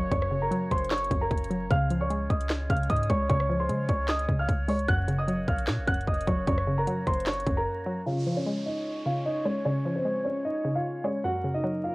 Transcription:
Already playing: 808-style bass F#1, synth pluck F#2 F#3, woodwind section A#3 C#4 F#4 C#5
0.12 808-style bass F#1, synth pluck F#2, grand piano C#5 C#6, kick, closed hi-hat
0.22 cross-stick
0.31 synth pluck C#3
0.42 grand piano A#4 A#5
0.51 synth pluck F#3, closed hi-hat
0.71 808-style bass F#1, grand piano C5 C6, kick, cross-stick, closed hi-hat
0.78 closed hi-hat
0.84 closed hi-hat
0.91 grand piano C#5 C#6, snare, clap, closed hi-hat
0.98 closed hi-hat
1.04 closed hi-hat
1.11 808-style bass F#1, synth pluck F#2, kick, closed hi-hat
1.21 grand piano A#4 A#5
1.31 808-style bass F#1, kick, closed hi-hat
1.37 closed hi-hat
1.44 closed hi-hat
1.50 synth pluck F#3, closed hi-hat
1.70 808-style bass C#2, synth pluck C#3, woodwind section G#3 F4 C#5, grand piano F5 F6, kick, closed hi-hat
1.90 synth pluck F3, closed hi-hat
2.01 grand piano C#5 C#6
2.10 synth pluck G#3, closed hi-hat
2.30 808-style bass C#2, grand piano D#5 D#6, kick, closed hi-hat
2.41 closed hi-hat
2.50 snare, clap, closed hi-hat
2.70 808-style bass C#2, synth pluck C#3, grand piano F5 F6, kick, closed hi-hat
2.77 closed hi-hat
2.83 closed hi-hat
2.90 808-style bass G#2, grand piano D#5 D#6, kick, closed hi-hat
2.96 closed hi-hat
3.03 closed hi-hat
3.09 808-style bass C#2, synth pluck G#3, grand piano C#5 C#6, kick, closed hi-hat
3.29 808-style bass C#2, synth pluck C#3, grand piano C#5 C#6, kick, closed hi-hat
3.40 cross-stick
3.49 synth pluck F3
3.60 grand piano C5 C6
3.69 808-style bass C#3, synth pluck G#3, closed hi-hat
3.89 808-style bass C#2, grand piano C#5 C#6, kick, closed hi-hat
4.08 grand piano D#5 D#6, snare, clap, closed hi-hat
4.19 closed hi-hat
4.29 808-style bass C#2, synth pluck C#3, kick, closed hi-hat
4.39 grand piano F5 F6
4.49 808-style bass C#2, kick, closed hi-hat
4.68 synth pluck G#3, grand piano C#5 C#6, closed hi-hat, open hi-hat
4.79 closed hi-hat
4.88 808-style bass F#1, synth pluck F#2, woodwind section A#3 C#4 F#4, grand piano F#5 F#6, kick, closed hi-hat
5.08 synth pluck C#3, closed hi-hat
5.19 grand piano D#5 D#6
5.28 synth pluck F#3, closed hi-hat
5.48 808-style bass A#1, grand piano F5 F6, kick, closed hi-hat
5.59 closed hi-hat
5.67 808-style bass A#2, snare, clap, closed hi-hat
5.78 808-style bass A#1
5.88 808-style bass F1, synth pluck F#2, grand piano F#5 F#6, kick, closed hi-hat
5.94 closed hi-hat
6.01 closed hi-hat
6.08 808-style bass F#1, grand piano D#5 D#6, kick, closed hi-hat
6.14 closed hi-hat
6.21 closed hi-hat
6.27 808-style bass F#1, synth pluck F#3, grand piano C#5 C#6, kick, closed hi-hat
6.47 808-style bass F#1, synth pluck F#2, grand piano C#5 C#6, kick, closed hi-hat
6.58 cross-stick
6.67 synth pluck C#3
6.78 grand piano A#4 A#5
6.87 synth pluck F#3, closed hi-hat
7.07 808-style bass F#1, grand piano C5 C6, kick, cross-stick, closed hi-hat
7.14 closed hi-hat
7.20 closed hi-hat
7.26 grand piano C#5 C#6, snare, clap, closed hi-hat
7.33 closed hi-hat
7.40 closed hi-hat
7.47 808-style bass F#1, synth pluck F#2, kick, closed hi-hat
7.57 grand piano A#4 A#5
7.86 synth pluck F#3
8.06 synth pluck C#3, woodwind section G#3 C#4 F4 C#5, grand piano F4 F5, downlifter
8.26 synth pluck F3
8.37 grand piano C#4 C#5
8.46 synth pluck G#3
8.66 grand piano D#4 D#5
9.06 synth pluck C#3, grand piano F4 F5
9.25 grand piano D#4 D#5
9.45 synth pluck G#3, grand piano C#4 C#5
9.65 synth pluck C#3, grand piano C#4 C#5
9.85 synth pluck F3
9.96 grand piano C4 C5
10.05 synth pluck G#3
10.24 grand piano C#4 C#5
10.45 grand piano D#4 D#5
10.65 synth pluck C#3
10.75 grand piano F4 F5
11.04 synth pluck G#3, grand piano C#4 C#5
11.24 synth pluck F#2, woodwind section F#3 A#3 A#4, grand piano F#4 F#5
11.44 synth pluck C#3
11.54 grand piano D#4 D#5
11.64 synth pluck F#3
11.84 grand piano F4 F5

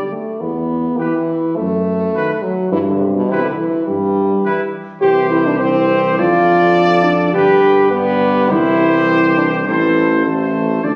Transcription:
Already playing: french horn G3
0.12 french horn A3
0.41 tuba E2, french horn B3
0.97 french horn E3, euphonium E3, flugelhorn G4, trumpet B4
1.56 tuba F#2, french horn A3
2.15 euphonium D#3, flugelhorn F#4, trumpet B4
2.43 french horn F#3
2.72 tuba G2, french horn E3
2.87 french horn D3
3.01 french horn C3
3.16 french horn B2
3.29 french horn C3, euphonium E3, flugelhorn E4, trumpet B4
3.45 french horn D3
3.58 french horn E3
3.87 tuba G2, french horn G3
4.44 euphonium E3, flugelhorn E4, trumpet B4
5.01 tuba C2, euphonium E3, french horn G4, flugelhorn G4, trumpet C5
5.31 french horn E4
5.46 french horn D4
5.59 euphonium E3, french horn C4, flugelhorn G4, trumpet C5
6.18 tuba F2, euphonium D3, french horn F4, flugelhorn A4, trumpet D5
7.05 french horn D4
7.34 tuba G2, euphonium D3, french horn G4, flugelhorn G4, trumpet B4
7.91 euphonium D3, french horn B3, flugelhorn G4, trumpet B4
8.51 tuba C2, euphonium E3, french horn E4, flugelhorn G4, trumpet C5
9.38 french horn D4
9.66 tuba A1, euphonium E3, french horn E4, flugelhorn A4, trumpet C5
10.25 euphonium E3, french horn A3, flugelhorn A4, trumpet C5
10.83 tuba D2, euphonium F3, french horn D4, flugelhorn A4, trumpet D5

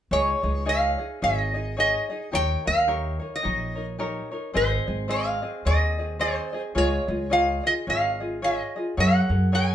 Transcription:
0.11 upright bass C#2, ukulele D#4 G#4 C#5 D#5, resonator guitar played with a steel bar C#5
0.42 upright bass C#2, ukulele D#4 G#4 D#5
0.65 ukulele D#4 G#4 C#5 D#5, resonator guitar played with a steel bar F5
0.98 ukulele D#4 G#4 D#5
1.22 upright bass G#1, ukulele D#4 G#4 C#5 D#5, resonator guitar played with a steel bar D#5
1.54 ukulele D#4 G#4 D#5
1.77 ukulele D#4 G#4 C#5 D#5, resonator guitar played with a steel bar D#5
2.10 ukulele D#4 G#4 D#5
2.32 upright bass D#2, ukulele D#4 G4 A#4 C#5, resonator guitar played with a steel bar G5
2.65 upright bass D#2, ukulele D#4 A#4 C#5, resonator guitar played with a steel bar F5
2.87 ukulele D#4 G4 A#4 C#5
3.19 ukulele D#4 A#4 C#5
3.36 resonator guitar played with a steel bar D#5
3.42 upright bass A#1, ukulele D#4 G4 A#4 C#5
3.75 ukulele D#4 A#4 C#5
3.98 ukulele D#4 G4 A#4 C#5
4.31 ukulele D#4 A#4 C#5
4.54 upright bass G#1, ukulele C4 G#4 C5 D#5, resonator guitar played with a steel bar C5
4.87 upright bass G#1, ukulele C4 G#4 D#5
5.08 ukulele C4 G#4 C5 D#5, resonator guitar played with a steel bar F5
5.42 ukulele C4 G#4 D#5
5.65 upright bass D#2, ukulele C4 G#4 C5 D#5, resonator guitar played with a steel bar D#5
5.98 ukulele C4 G#4 D#5
6.19 ukulele C4 G#4 C5 D#5, resonator guitar played with a steel bar C5
6.53 ukulele C4 G#4 D#5
6.75 upright bass C#2, ukulele F4 G#4 C#5 D#5, resonator guitar played with a steel bar C#5
7.07 upright bass C#2, ukulele F4 G#4 D#5
7.30 ukulele F4 G#4 C#5 D#5, resonator guitar played with a steel bar F5
7.63 ukulele F4 G#4 D#5, resonator guitar played with a steel bar D#5
7.87 upright bass G#1, ukulele F4 G#4 C#5 D#5, resonator guitar played with a steel bar F5
8.20 ukulele F4 G#4 D#5
8.42 ukulele F4 G#4 C#5 D#5, resonator guitar played with a steel bar D#5
8.76 ukulele F4 G#4 D#5
8.97 upright bass F#2, ukulele G#4 A#4 C#5 F#5, resonator guitar played with a steel bar F#5
9.29 upright bass F#2, ukulele G#4 A#4 F#5
9.52 ukulele G#4 A#4 C#5 F#5, resonator guitar played with a steel bar G#5

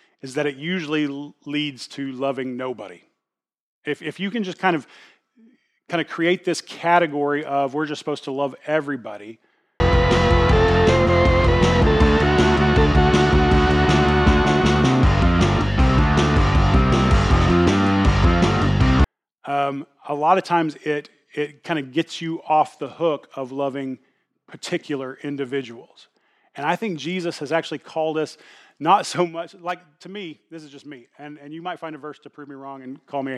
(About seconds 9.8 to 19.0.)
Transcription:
Already playing: fingered electric bass F1, overdriven electric guitar F3 A3 C4 F4, transistor combo organ B4
9.92 fingered electric bass F1, overdriven electric guitar A3 C4 F4, kick, crash
10.11 fingered electric bass F1, overdriven electric guitar F3 A3 C4, transistor combo organ B4, snare, crash
10.15 overdriven electric guitar F4
10.30 fingered electric bass F1, overdriven electric guitar A3 C4 F4, kick, crash
10.49 fingered electric bass F1, overdriven electric guitar F3 A3 C4 F4, transistor combo organ A4, kick, crash
10.68 fingered electric bass F1, crash
10.87 fingered electric bass F1, overdriven electric guitar F3 A3 C4 F4, transistor combo organ C5, snare, crash
11.06 fingered electric bass F1, transistor combo organ C5, snare, crash
11.25 fingered electric bass F1, overdriven electric guitar F3 A3 C4 F4, kick, crash
11.43 fingered electric bass F1, overdriven electric guitar A3 C4 F4, kick, crash
11.48 transistor combo organ B4
11.61 fingered electric bass F1, overdriven electric guitar F3 A3 C4, snare, crash
11.66 overdriven electric guitar F4
11.81 fingered electric bass D2, overdriven electric guitar A3 C4 F4, kick, crash
11.86 transistor combo organ A4
12.00 fingered electric bass D2, overdriven electric guitar D3 A3 D4 F#4, kick, crash
12.20 fingered electric bass D2, transistor combo organ F#4, crash
12.38 fingered electric bass D2, overdriven electric guitar D3 A3 D4 F#4, snare, crash
12.57 fingered electric bass D2, transistor combo organ F#4, crash
12.76 fingered electric bass D2, overdriven electric guitar D3 A3 D4 F#4, transistor combo organ A4, kick, crash
12.94 fingered electric bass D2, overdriven electric guitar A3 D4 F#4, transistor combo organ F#4, kick, crash
13.13 fingered electric bass D2, overdriven electric guitar D3 A3 D4 F#4, snare, crash
13.32 fingered electric bass D2, overdriven electric guitar A3 D4 F#4, transistor combo organ F#4, kick, crash
13.51 fingered electric bass D2, overdriven electric guitar D3 A3 D4 F#4, kick, crash
13.69 fingered electric bass D2, crash
13.88 fingered electric bass D2, overdriven electric guitar D3 A3 D4 F#4, snare, crash
14.06 fingered electric bass D2, crash
14.26 fingered electric bass D2, overdriven electric guitar D3 A3 D4 F#4, kick, snare
14.45 fingered electric bass D2, overdriven electric guitar A3 D4 F#4, snare
14.63 fingered electric bass D2, overdriven electric guitar D3 A3 D4 F#4, snare
14.83 fingered electric bass C3, overdriven electric guitar A3 D4 F#4, snare
15.02 fingered electric bass G1, overdriven electric guitar G2 D3 G3, kick, crash
15.20 fingered electric bass F2, overdriven electric guitar F3 C4 F4, kick, crash
15.39 fingered electric bass G1, overdriven electric guitar G2 D3 G3, snare, crash
15.59 fingered electric bass G1, overdriven electric guitar G2 D3, crash
15.78 fingered electric bass C2, overdriven electric guitar C3 G3 C4, kick, crash
15.97 fingered electric bass D2, overdriven electric guitar D3 A3 D4, kick, crash
16.17 snare, crash
16.35 fingered electric bass G1, overdriven electric guitar G2 D3 G3, kick, crash
16.55 kick, crash
16.73 fingered electric bass C2, overdriven electric guitar C3 G3 C4, kick, crash
16.92 snare, crash
17.11 fingered electric bass G1, overdriven electric guitar G2 D3 G3, kick, crash
17.30 fingered electric bass F1, overdriven electric guitar F2 C3 F3, kick, crash
17.40 snare
17.49 fingered electric bass F2, overdriven electric guitar F3 C4 F4, crash
17.67 fingered electric bass G2, overdriven electric guitar G3 D4 G4, snare, crash
17.86 crash
18.04 fingered electric bass G1, overdriven electric guitar G2 D3 G3, kick, crash
18.24 fingered electric bass F2, overdriven electric guitar F3 C4 F4, kick, crash
18.42 fingered electric bass G1, overdriven electric guitar G2 D3 G3, snare, crash
18.61 fingered electric bass G1, overdriven electric guitar G2 D3, crash
18.80 fingered electric bass C2, overdriven electric guitar C3 G3 C4, kick, crash
18.99 fingered electric bass D2, overdriven electric guitar D3 A3 D4, kick, crash

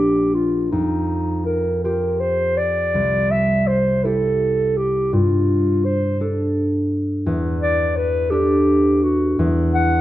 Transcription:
Already playing: harp A#1 A#3 C4 D4 F4, clarinet G4
0.34 clarinet F4
0.72 harp F2, clarinet D#4
1.46 clarinet A#4
1.84 harp F4 G4, clarinet A#4
2.20 clarinet C5
2.57 clarinet D5
2.94 harp C2
3.31 clarinet E5
3.67 clarinet C5
4.04 harp E4 G4, clarinet A4
4.77 clarinet G4
5.13 harp G2, clarinet F4
5.85 clarinet C5
6.20 harp D4 A4
7.26 harp E2
7.61 clarinet D5
7.96 clarinet B4
8.31 harp D4 A4, clarinet G4
9.03 clarinet F#4
9.39 harp E2
9.74 clarinet F#5

